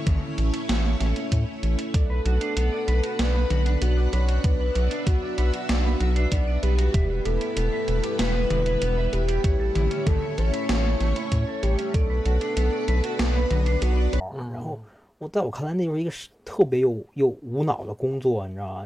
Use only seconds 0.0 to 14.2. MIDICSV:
0, 0, Header, 1, 6, 480
1, 0, Start_track
1, 0, Key_signature, 2, "minor"
1, 0, Tempo, 625000
1, 1492, Time_signature, 4, 2, 24, 8
1, 10909, End_track
2, 0, Start_track
2, 0, Title_t, "Clean electric guitar"
2, 0, Program_c, 0, 27
2, 1492, Note_on_c, 0, 74, 77
2, 1576, Note_off_c, 0, 74, 0
2, 1612, Note_on_c, 0, 71, 72
2, 1695, Note_off_c, 0, 71, 0
2, 1732, Note_on_c, 0, 66, 74
2, 1782, Note_off_c, 0, 66, 0
2, 1851, Note_on_c, 0, 62, 77
2, 1935, Note_off_c, 0, 62, 0
2, 1971, Note_on_c, 0, 59, 82
2, 2086, Note_off_c, 0, 59, 0
2, 2091, Note_on_c, 0, 74, 71
2, 2175, Note_off_c, 0, 74, 0
2, 2212, Note_on_c, 0, 71, 72
2, 2295, Note_off_c, 0, 71, 0
2, 2332, Note_on_c, 0, 66, 76
2, 2415, Note_off_c, 0, 66, 0
2, 2451, Note_on_c, 0, 74, 81
2, 2535, Note_off_c, 0, 74, 0
2, 2571, Note_on_c, 0, 71, 73
2, 2655, Note_off_c, 0, 71, 0
2, 2691, Note_on_c, 0, 66, 75
2, 2742, Note_off_c, 0, 66, 0
2, 2811, Note_on_c, 0, 62, 76
2, 2895, Note_off_c, 0, 62, 0
2, 2932, Note_on_c, 0, 59, 80
2, 3046, Note_off_c, 0, 59, 0
2, 3051, Note_on_c, 0, 74, 74
2, 3135, Note_off_c, 0, 74, 0
2, 3171, Note_on_c, 0, 71, 73
2, 3255, Note_off_c, 0, 71, 0
2, 3292, Note_on_c, 0, 66, 73
2, 3375, Note_off_c, 0, 66, 0
2, 3412, Note_on_c, 0, 74, 77
2, 3495, Note_off_c, 0, 74, 0
2, 3532, Note_on_c, 0, 71, 74
2, 3615, Note_off_c, 0, 71, 0
2, 3652, Note_on_c, 0, 66, 73
2, 3702, Note_off_c, 0, 66, 0
2, 3772, Note_on_c, 0, 62, 78
2, 3856, Note_off_c, 0, 62, 0
2, 3892, Note_on_c, 0, 59, 85
2, 4006, Note_off_c, 0, 59, 0
2, 4013, Note_on_c, 0, 74, 74
2, 4096, Note_off_c, 0, 74, 0
2, 4133, Note_on_c, 0, 71, 71
2, 4216, Note_off_c, 0, 71, 0
2, 4252, Note_on_c, 0, 66, 75
2, 4335, Note_off_c, 0, 66, 0
2, 4372, Note_on_c, 0, 74, 82
2, 4455, Note_off_c, 0, 74, 0
2, 4492, Note_on_c, 0, 71, 74
2, 4575, Note_off_c, 0, 71, 0
2, 4612, Note_on_c, 0, 66, 75
2, 4662, Note_off_c, 0, 66, 0
2, 4731, Note_on_c, 0, 62, 75
2, 4815, Note_off_c, 0, 62, 0
2, 4852, Note_on_c, 0, 59, 79
2, 4966, Note_off_c, 0, 59, 0
2, 4972, Note_on_c, 0, 74, 75
2, 5055, Note_off_c, 0, 74, 0
2, 5092, Note_on_c, 0, 71, 75
2, 5175, Note_off_c, 0, 71, 0
2, 5212, Note_on_c, 0, 66, 76
2, 5295, Note_off_c, 0, 66, 0
2, 5332, Note_on_c, 0, 76, 78
2, 5415, Note_off_c, 0, 76, 0
2, 5452, Note_on_c, 0, 71, 71
2, 5536, Note_off_c, 0, 71, 0
2, 5573, Note_on_c, 0, 67, 75
2, 5622, Note_off_c, 0, 67, 0
2, 5692, Note_on_c, 0, 64, 74
2, 5775, Note_off_c, 0, 64, 0
2, 5812, Note_on_c, 0, 59, 80
2, 5926, Note_off_c, 0, 59, 0
2, 5932, Note_on_c, 0, 76, 75
2, 6015, Note_off_c, 0, 76, 0
2, 6052, Note_on_c, 0, 71, 75
2, 6135, Note_off_c, 0, 71, 0
2, 6172, Note_on_c, 0, 67, 73
2, 6256, Note_off_c, 0, 67, 0
2, 6292, Note_on_c, 0, 76, 81
2, 6375, Note_off_c, 0, 76, 0
2, 6411, Note_on_c, 0, 71, 72
2, 6495, Note_off_c, 0, 71, 0
2, 6532, Note_on_c, 0, 67, 76
2, 6582, Note_off_c, 0, 67, 0
2, 6652, Note_on_c, 0, 64, 74
2, 6736, Note_off_c, 0, 64, 0
2, 6772, Note_on_c, 0, 59, 80
2, 6886, Note_off_c, 0, 59, 0
2, 6891, Note_on_c, 0, 76, 73
2, 6975, Note_off_c, 0, 76, 0
2, 7012, Note_on_c, 0, 71, 76
2, 7095, Note_off_c, 0, 71, 0
2, 7131, Note_on_c, 0, 67, 77
2, 7215, Note_off_c, 0, 67, 0
2, 7251, Note_on_c, 0, 73, 77
2, 7335, Note_off_c, 0, 73, 0
2, 7371, Note_on_c, 0, 69, 72
2, 7455, Note_off_c, 0, 69, 0
2, 7490, Note_on_c, 0, 64, 74
2, 7541, Note_off_c, 0, 64, 0
2, 7610, Note_on_c, 0, 61, 76
2, 7695, Note_off_c, 0, 61, 0
2, 7730, Note_on_c, 0, 57, 81
2, 7845, Note_off_c, 0, 57, 0
2, 7851, Note_on_c, 0, 73, 73
2, 7935, Note_off_c, 0, 73, 0
2, 7971, Note_on_c, 0, 69, 71
2, 8055, Note_off_c, 0, 69, 0
2, 8091, Note_on_c, 0, 64, 75
2, 8175, Note_off_c, 0, 64, 0
2, 8211, Note_on_c, 0, 73, 78
2, 8295, Note_off_c, 0, 73, 0
2, 8332, Note_on_c, 0, 69, 72
2, 8415, Note_off_c, 0, 69, 0
2, 8452, Note_on_c, 0, 57, 77
2, 8502, Note_off_c, 0, 57, 0
2, 8571, Note_on_c, 0, 64, 100
2, 8622, Note_off_c, 0, 64, 0
2, 8691, Note_on_c, 0, 73, 78
2, 8775, Note_off_c, 0, 73, 0
2, 8811, Note_on_c, 0, 69, 73
2, 8926, Note_off_c, 0, 69, 0
2, 8932, Note_on_c, 0, 73, 95
2, 8982, Note_off_c, 0, 73, 0
2, 9052, Note_on_c, 0, 61, 75
2, 9136, Note_off_c, 0, 61, 0
2, 9172, Note_on_c, 0, 74, 78
2, 9256, Note_off_c, 0, 74, 0
2, 9292, Note_on_c, 0, 71, 73
2, 9376, Note_off_c, 0, 71, 0
2, 9412, Note_on_c, 0, 66, 75
2, 9462, Note_off_c, 0, 66, 0
2, 9532, Note_on_c, 0, 62, 74
2, 9615, Note_off_c, 0, 62, 0
2, 9652, Note_on_c, 0, 59, 82
2, 9766, Note_off_c, 0, 59, 0
2, 9773, Note_on_c, 0, 74, 72
2, 9856, Note_off_c, 0, 74, 0
2, 9893, Note_on_c, 0, 71, 73
2, 9976, Note_off_c, 0, 71, 0
2, 10012, Note_on_c, 0, 66, 75
2, 10096, Note_off_c, 0, 66, 0
2, 10132, Note_on_c, 0, 74, 82
2, 10215, Note_off_c, 0, 74, 0
2, 10252, Note_on_c, 0, 71, 71
2, 10335, Note_off_c, 0, 71, 0
2, 10372, Note_on_c, 0, 66, 76
2, 10422, Note_off_c, 0, 66, 0
2, 10492, Note_on_c, 0, 62, 77
2, 10576, Note_off_c, 0, 62, 0
2, 10612, Note_on_c, 0, 59, 80
2, 10726, Note_off_c, 0, 59, 0
2, 10732, Note_on_c, 0, 74, 75
2, 10815, Note_off_c, 0, 74, 0
2, 10852, Note_on_c, 0, 71, 73
2, 10909, Note_off_c, 0, 71, 0
2, 10909, End_track
3, 0, Start_track
3, 0, Title_t, "Soft synth lead"
3, 0, Program_c, 1, 80
3, 1492, Note_on_c, 1, 69, 111
3, 2453, Note_on_c, 1, 71, 110
3, 2464, Note_off_c, 1, 69, 0
3, 2928, Note_off_c, 1, 71, 0
3, 2933, Note_on_c, 1, 66, 96
3, 3172, Note_on_c, 1, 73, 107
3, 3184, Note_off_c, 1, 66, 0
3, 3410, Note_on_c, 1, 71, 109
3, 3422, Note_off_c, 1, 73, 0
3, 3886, Note_off_c, 1, 71, 0
3, 3891, Note_on_c, 1, 66, 101
3, 4341, Note_off_c, 1, 66, 0
3, 4370, Note_on_c, 1, 66, 104
3, 4850, Note_on_c, 1, 74, 112
3, 4862, Note_off_c, 1, 66, 0
3, 5091, Note_on_c, 1, 67, 108
3, 5102, Note_off_c, 1, 74, 0
3, 5571, Note_on_c, 1, 69, 102
3, 5583, Note_off_c, 1, 67, 0
3, 5807, Note_off_c, 1, 69, 0
3, 5812, Note_on_c, 1, 69, 106
3, 6292, Note_on_c, 1, 71, 115
3, 6303, Note_off_c, 1, 69, 0
3, 7010, Note_on_c, 1, 67, 109
3, 7022, Note_off_c, 1, 71, 0
3, 7731, Note_on_c, 1, 69, 101
3, 7743, Note_off_c, 1, 67, 0
3, 7970, Note_on_c, 1, 73, 119
3, 7982, Note_off_c, 1, 69, 0
3, 8927, Note_off_c, 1, 73, 0
3, 8931, Note_on_c, 1, 67, 93
3, 9172, Note_on_c, 1, 69, 107
3, 9183, Note_off_c, 1, 67, 0
3, 10132, Note_on_c, 1, 71, 108
3, 10143, Note_off_c, 1, 69, 0
3, 10612, Note_on_c, 1, 66, 91
3, 10624, Note_off_c, 1, 71, 0
3, 10851, Note_on_c, 1, 73, 104
3, 10863, Note_off_c, 1, 66, 0
3, 10909, Note_off_c, 1, 73, 0
3, 10909, End_track
4, 0, Start_track
4, 0, Title_t, "String machine"
4, 0, Program_c, 2, 50
4, 0, Note_on_c, 2, 57, 83
4, 0, Note_on_c, 2, 61, 76
4, 0, Note_on_c, 2, 64, 74
4, 0, Note_on_c, 2, 73, 91
4, 1473, Note_off_c, 2, 57, 0
4, 1473, Note_off_c, 2, 61, 0
4, 1473, Note_off_c, 2, 64, 0
4, 1473, Note_off_c, 2, 73, 0
4, 1492, Note_on_c, 2, 59, 79
4, 1492, Note_on_c, 2, 62, 77
4, 1492, Note_on_c, 2, 78, 75
4, 1493, Note_on_c, 2, 71, 91
4, 3393, Note_off_c, 2, 71, 0
4, 3412, Note_on_c, 2, 76, 87
4, 5301, Note_off_c, 2, 78, 0
4, 5302, Note_off_c, 2, 62, 0
4, 5313, Note_off_c, 2, 76, 0
4, 5332, Note_on_c, 2, 55, 80
4, 5332, Note_on_c, 2, 64, 77
4, 5332, Note_on_c, 2, 71, 89
4, 7222, Note_off_c, 2, 59, 0
4, 7233, Note_off_c, 2, 55, 0
4, 7233, Note_off_c, 2, 71, 0
4, 7251, Note_on_c, 2, 57, 81
4, 7251, Note_on_c, 2, 61, 74
4, 7251, Note_on_c, 2, 73, 91
4, 9142, Note_off_c, 2, 64, 0
4, 9152, Note_off_c, 2, 57, 0
4, 9152, Note_off_c, 2, 73, 0
4, 9153, Note_off_c, 2, 61, 0
4, 9172, Note_on_c, 2, 59, 79
4, 9173, Note_on_c, 2, 62, 74
4, 9173, Note_on_c, 2, 71, 90
4, 9173, Note_on_c, 2, 78, 74
4, 10909, Note_off_c, 2, 59, 0
4, 10909, Note_off_c, 2, 62, 0
4, 10909, Note_off_c, 2, 71, 0
4, 10909, Note_off_c, 2, 78, 0
4, 10909, End_track
5, 0, Start_track
5, 0, Title_t, "Analog synth bass"
5, 0, Program_c, 3, 38
5, 52, Note_on_c, 3, 33, 77
5, 152, Note_off_c, 3, 33, 0
5, 292, Note_on_c, 3, 33, 84
5, 392, Note_off_c, 3, 33, 0
5, 532, Note_on_c, 3, 33, 95
5, 732, Note_off_c, 3, 33, 0
5, 773, Note_on_c, 3, 33, 87
5, 873, Note_off_c, 3, 33, 0
5, 1012, Note_on_c, 3, 45, 86
5, 1112, Note_off_c, 3, 45, 0
5, 1252, Note_on_c, 3, 33, 81
5, 1352, Note_off_c, 3, 33, 0
5, 1492, Note_on_c, 3, 35, 100
5, 1691, Note_off_c, 3, 35, 0
5, 1732, Note_on_c, 3, 35, 100
5, 1832, Note_off_c, 3, 35, 0
5, 1972, Note_on_c, 3, 35, 78
5, 2072, Note_off_c, 3, 35, 0
5, 2211, Note_on_c, 3, 35, 84
5, 2312, Note_off_c, 3, 35, 0
5, 2452, Note_on_c, 3, 35, 86
5, 2652, Note_off_c, 3, 35, 0
5, 2692, Note_on_c, 3, 35, 104
5, 2891, Note_off_c, 3, 35, 0
5, 2932, Note_on_c, 3, 35, 101
5, 3132, Note_off_c, 3, 35, 0
5, 3172, Note_on_c, 3, 35, 85
5, 3372, Note_off_c, 3, 35, 0
5, 3411, Note_on_c, 3, 35, 99
5, 3611, Note_off_c, 3, 35, 0
5, 3652, Note_on_c, 3, 35, 98
5, 3752, Note_off_c, 3, 35, 0
5, 3892, Note_on_c, 3, 35, 78
5, 3992, Note_off_c, 3, 35, 0
5, 4133, Note_on_c, 3, 35, 83
5, 4233, Note_off_c, 3, 35, 0
5, 4373, Note_on_c, 3, 35, 87
5, 4572, Note_off_c, 3, 35, 0
5, 4612, Note_on_c, 3, 35, 100
5, 4812, Note_off_c, 3, 35, 0
5, 4852, Note_on_c, 3, 35, 99
5, 5051, Note_off_c, 3, 35, 0
5, 5092, Note_on_c, 3, 35, 88
5, 5292, Note_off_c, 3, 35, 0
5, 5332, Note_on_c, 3, 28, 101
5, 5532, Note_off_c, 3, 28, 0
5, 5573, Note_on_c, 3, 28, 96
5, 5672, Note_off_c, 3, 28, 0
5, 5812, Note_on_c, 3, 28, 82
5, 5912, Note_off_c, 3, 28, 0
5, 6052, Note_on_c, 3, 28, 84
5, 6152, Note_off_c, 3, 28, 0
5, 6292, Note_on_c, 3, 28, 86
5, 6492, Note_off_c, 3, 28, 0
5, 6532, Note_on_c, 3, 28, 106
5, 6732, Note_off_c, 3, 28, 0
5, 6772, Note_on_c, 3, 28, 104
5, 6972, Note_off_c, 3, 28, 0
5, 7012, Note_on_c, 3, 28, 86
5, 7212, Note_off_c, 3, 28, 0
5, 7251, Note_on_c, 3, 33, 97
5, 7451, Note_off_c, 3, 33, 0
5, 7492, Note_on_c, 3, 33, 98
5, 7592, Note_off_c, 3, 33, 0
5, 7731, Note_on_c, 3, 33, 80
5, 7832, Note_off_c, 3, 33, 0
5, 7973, Note_on_c, 3, 33, 82
5, 8072, Note_off_c, 3, 33, 0
5, 8213, Note_on_c, 3, 33, 94
5, 8412, Note_off_c, 3, 33, 0
5, 8452, Note_on_c, 3, 33, 88
5, 8552, Note_off_c, 3, 33, 0
5, 8692, Note_on_c, 3, 45, 89
5, 8792, Note_off_c, 3, 45, 0
5, 8932, Note_on_c, 3, 33, 77
5, 9032, Note_off_c, 3, 33, 0
5, 9172, Note_on_c, 3, 35, 97
5, 9372, Note_off_c, 3, 35, 0
5, 9413, Note_on_c, 3, 35, 100
5, 9512, Note_off_c, 3, 35, 0
5, 9653, Note_on_c, 3, 35, 81
5, 9752, Note_off_c, 3, 35, 0
5, 9893, Note_on_c, 3, 35, 86
5, 9992, Note_off_c, 3, 35, 0
5, 10134, Note_on_c, 3, 35, 88
5, 10332, Note_off_c, 3, 35, 0
5, 10374, Note_on_c, 3, 35, 107
5, 10572, Note_off_c, 3, 35, 0
5, 10613, Note_on_c, 3, 35, 101
5, 10812, Note_off_c, 3, 35, 0
5, 10853, Note_on_c, 3, 35, 87
5, 10909, Note_off_c, 3, 35, 0
5, 10909, End_track
6, 0, Start_track
6, 0, Title_t, "Drums"
6, 51, Note_on_c, 9, 42, 95
6, 51, Note_on_c, 9, 47, 88
6, 52, Note_on_c, 9, 36, 100
6, 128, Note_off_c, 9, 42, 0
6, 128, Note_off_c, 9, 47, 0
6, 129, Note_off_c, 9, 36, 0
6, 292, Note_on_c, 9, 42, 62
6, 368, Note_off_c, 9, 42, 0
6, 412, Note_on_c, 9, 42, 67
6, 488, Note_off_c, 9, 42, 0
6, 532, Note_on_c, 9, 38, 110
6, 532, Note_on_c, 9, 42, 92
6, 609, Note_off_c, 9, 38, 0
6, 609, Note_off_c, 9, 42, 0
6, 772, Note_on_c, 9, 38, 36
6, 772, Note_on_c, 9, 42, 64
6, 849, Note_off_c, 9, 38, 0
6, 849, Note_off_c, 9, 42, 0
6, 892, Note_on_c, 9, 42, 63
6, 969, Note_off_c, 9, 42, 0
6, 1012, Note_on_c, 9, 36, 56
6, 1013, Note_on_c, 9, 42, 90
6, 1089, Note_off_c, 9, 36, 0
6, 1089, Note_off_c, 9, 42, 0
6, 1252, Note_on_c, 9, 42, 66
6, 1329, Note_off_c, 9, 42, 0
6, 1372, Note_on_c, 9, 42, 64
6, 1449, Note_off_c, 9, 42, 0
6, 1492, Note_on_c, 9, 36, 117
6, 1492, Note_on_c, 9, 42, 97
6, 1568, Note_off_c, 9, 36, 0
6, 1569, Note_off_c, 9, 42, 0
6, 1732, Note_on_c, 9, 42, 66
6, 1809, Note_off_c, 9, 42, 0
6, 1852, Note_on_c, 9, 42, 66
6, 1929, Note_off_c, 9, 42, 0
6, 1972, Note_on_c, 9, 42, 94
6, 2048, Note_off_c, 9, 42, 0
6, 2211, Note_on_c, 9, 42, 66
6, 2288, Note_off_c, 9, 42, 0
6, 2331, Note_on_c, 9, 42, 68
6, 2408, Note_off_c, 9, 42, 0
6, 2451, Note_on_c, 9, 38, 112
6, 2451, Note_on_c, 9, 42, 95
6, 2528, Note_off_c, 9, 38, 0
6, 2528, Note_off_c, 9, 42, 0
6, 2691, Note_on_c, 9, 42, 67
6, 2691, Note_on_c, 9, 47, 87
6, 2768, Note_off_c, 9, 42, 0
6, 2768, Note_off_c, 9, 47, 0
6, 2811, Note_on_c, 9, 42, 67
6, 2888, Note_off_c, 9, 42, 0
6, 2931, Note_on_c, 9, 42, 97
6, 3007, Note_off_c, 9, 42, 0
6, 3171, Note_on_c, 9, 42, 66
6, 3248, Note_off_c, 9, 42, 0
6, 3291, Note_on_c, 9, 42, 65
6, 3368, Note_off_c, 9, 42, 0
6, 3411, Note_on_c, 9, 36, 121
6, 3411, Note_on_c, 9, 42, 94
6, 3488, Note_off_c, 9, 36, 0
6, 3488, Note_off_c, 9, 42, 0
6, 3651, Note_on_c, 9, 42, 67
6, 3728, Note_off_c, 9, 42, 0
6, 3772, Note_on_c, 9, 42, 68
6, 3848, Note_off_c, 9, 42, 0
6, 3891, Note_on_c, 9, 42, 97
6, 3892, Note_on_c, 9, 36, 104
6, 3968, Note_off_c, 9, 36, 0
6, 3968, Note_off_c, 9, 42, 0
6, 4131, Note_on_c, 9, 42, 68
6, 4208, Note_off_c, 9, 42, 0
6, 4251, Note_on_c, 9, 42, 67
6, 4328, Note_off_c, 9, 42, 0
6, 4371, Note_on_c, 9, 38, 118
6, 4371, Note_on_c, 9, 42, 97
6, 4448, Note_off_c, 9, 38, 0
6, 4448, Note_off_c, 9, 42, 0
6, 4612, Note_on_c, 9, 42, 68
6, 4688, Note_off_c, 9, 42, 0
6, 4732, Note_on_c, 9, 42, 66
6, 4808, Note_off_c, 9, 42, 0
6, 4851, Note_on_c, 9, 42, 95
6, 4852, Note_on_c, 9, 36, 61
6, 4928, Note_off_c, 9, 36, 0
6, 4928, Note_off_c, 9, 42, 0
6, 5091, Note_on_c, 9, 42, 67
6, 5168, Note_off_c, 9, 42, 0
6, 5211, Note_on_c, 9, 42, 67
6, 5288, Note_off_c, 9, 42, 0
6, 5331, Note_on_c, 9, 42, 94
6, 5332, Note_on_c, 9, 36, 123
6, 5408, Note_off_c, 9, 36, 0
6, 5408, Note_off_c, 9, 42, 0
6, 5571, Note_on_c, 9, 42, 66
6, 5648, Note_off_c, 9, 42, 0
6, 5691, Note_on_c, 9, 42, 65
6, 5768, Note_off_c, 9, 42, 0
6, 5811, Note_on_c, 9, 42, 96
6, 5888, Note_off_c, 9, 42, 0
6, 6051, Note_on_c, 9, 42, 63
6, 6128, Note_off_c, 9, 42, 0
6, 6171, Note_on_c, 9, 42, 67
6, 6248, Note_off_c, 9, 42, 0
6, 6291, Note_on_c, 9, 38, 118
6, 6291, Note_on_c, 9, 42, 93
6, 6368, Note_off_c, 9, 38, 0
6, 6368, Note_off_c, 9, 42, 0
6, 6531, Note_on_c, 9, 42, 65
6, 6531, Note_on_c, 9, 47, 92
6, 6608, Note_off_c, 9, 42, 0
6, 6608, Note_off_c, 9, 47, 0
6, 6651, Note_on_c, 9, 42, 66
6, 6728, Note_off_c, 9, 42, 0
6, 6771, Note_on_c, 9, 42, 91
6, 6848, Note_off_c, 9, 42, 0
6, 7011, Note_on_c, 9, 42, 65
6, 7088, Note_off_c, 9, 42, 0
6, 7131, Note_on_c, 9, 42, 65
6, 7208, Note_off_c, 9, 42, 0
6, 7251, Note_on_c, 9, 36, 124
6, 7251, Note_on_c, 9, 42, 92
6, 7328, Note_off_c, 9, 36, 0
6, 7328, Note_off_c, 9, 42, 0
6, 7492, Note_on_c, 9, 42, 62
6, 7492, Note_on_c, 9, 47, 93
6, 7568, Note_off_c, 9, 42, 0
6, 7568, Note_off_c, 9, 47, 0
6, 7611, Note_on_c, 9, 42, 64
6, 7688, Note_off_c, 9, 42, 0
6, 7731, Note_on_c, 9, 36, 106
6, 7731, Note_on_c, 9, 42, 91
6, 7731, Note_on_c, 9, 47, 97
6, 7808, Note_off_c, 9, 36, 0
6, 7808, Note_off_c, 9, 42, 0
6, 7808, Note_off_c, 9, 47, 0
6, 7972, Note_on_c, 9, 42, 63
6, 8049, Note_off_c, 9, 42, 0
6, 8092, Note_on_c, 9, 42, 65
6, 8169, Note_off_c, 9, 42, 0
6, 8211, Note_on_c, 9, 38, 120
6, 8211, Note_on_c, 9, 42, 90
6, 8288, Note_off_c, 9, 38, 0
6, 8288, Note_off_c, 9, 42, 0
6, 8452, Note_on_c, 9, 38, 36
6, 8452, Note_on_c, 9, 42, 64
6, 8528, Note_off_c, 9, 38, 0
6, 8528, Note_off_c, 9, 42, 0
6, 8571, Note_on_c, 9, 42, 62
6, 8648, Note_off_c, 9, 42, 0
6, 8692, Note_on_c, 9, 36, 59
6, 8692, Note_on_c, 9, 42, 90
6, 8768, Note_off_c, 9, 42, 0
6, 8769, Note_off_c, 9, 36, 0
6, 8932, Note_on_c, 9, 42, 62
6, 9008, Note_off_c, 9, 42, 0
6, 9052, Note_on_c, 9, 42, 63
6, 9129, Note_off_c, 9, 42, 0
6, 9172, Note_on_c, 9, 36, 116
6, 9172, Note_on_c, 9, 42, 90
6, 9249, Note_off_c, 9, 36, 0
6, 9249, Note_off_c, 9, 42, 0
6, 9412, Note_on_c, 9, 42, 60
6, 9489, Note_off_c, 9, 42, 0
6, 9532, Note_on_c, 9, 42, 62
6, 9609, Note_off_c, 9, 42, 0
6, 9652, Note_on_c, 9, 42, 86
6, 9729, Note_off_c, 9, 42, 0
6, 9892, Note_on_c, 9, 42, 60
6, 9969, Note_off_c, 9, 42, 0
6, 10013, Note_on_c, 9, 42, 64
6, 10089, Note_off_c, 9, 42, 0
6, 10132, Note_on_c, 9, 38, 119
6, 10132, Note_on_c, 9, 42, 87
6, 10209, Note_off_c, 9, 38, 0
6, 10209, Note_off_c, 9, 42, 0
6, 10372, Note_on_c, 9, 42, 62
6, 10372, Note_on_c, 9, 47, 94
6, 10449, Note_off_c, 9, 42, 0
6, 10449, Note_off_c, 9, 47, 0
6, 10492, Note_on_c, 9, 42, 62
6, 10569, Note_off_c, 9, 42, 0
6, 10613, Note_on_c, 9, 42, 87
6, 10689, Note_off_c, 9, 42, 0
6, 10852, Note_on_c, 9, 42, 61
6, 10909, Note_off_c, 9, 42, 0
6, 10909, End_track
0, 0, End_of_file